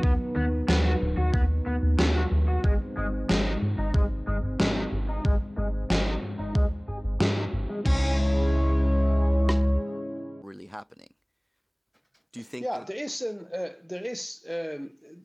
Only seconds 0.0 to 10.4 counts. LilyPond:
<<
  \new Staff \with { instrumentName = "Analog synth pad" } { \time 4/4 \key cis \minor \tempo 4 = 92 << { <fis b b'>1 | <gis bis bis'>1~ | <gis bis bis'>1 | <gis cis' e' cis''>1 | } \\ { dis'1~ | dis'1~ | dis'1 | r1 | } >> }
  \new Staff \with { instrumentName = "Overdriven electric guitar" } { \time 4/4 \key cis \minor b16 r16 b16 r16 b16 fis'16 r16 fis'16 b16 r16 b16 r16 b16 fis'16 r16 fis'16 | gis16 r16 gis16 r16 gis16 dis'16 r16 dis'16 gis16 r16 gis16 r16 gis16 dis'16 r16 dis'16 | gis16 r16 gis16 r16 gis16 dis'16 r16 dis'16 gis16 r16 gis'16 r16 gis16 dis'16 r16 gis16 | cis'8 r2. r8 | }
  \new Staff \with { instrumentName = "Analog synth bass" } { \clef bass \time 4/4 \key cis \minor dis,16 r16 dis,8 dis,8 dis,,16 dis,16 dis,8 dis,16 dis,16 dis,8 dis,8 | gis,,16 r16 gis,,8 gis,,8 gis,16 gis,,16 gis,,8 gis,,16 gis,,16 gis,,8 gis,,8 | gis,,16 r16 gis,,8 gis,,8 gis,16 gis,,16 dis,8 gis,,16 gis,,16 gis,8 gis,,16 r16 | cis,2. r4 | }
  \new DrumStaff \with { instrumentName = "Drums" } \drummode { \time 4/4 bd4 sn4 bd4 sn4 | bd4 sn4 bd4 sn4 | bd4 sn4 bd4 sn4 | <cymc bd>4 r4 r8 ss8 r4 | }
>>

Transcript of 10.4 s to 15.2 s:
really happening. Do you think? Yeah, there is an uh, there is um,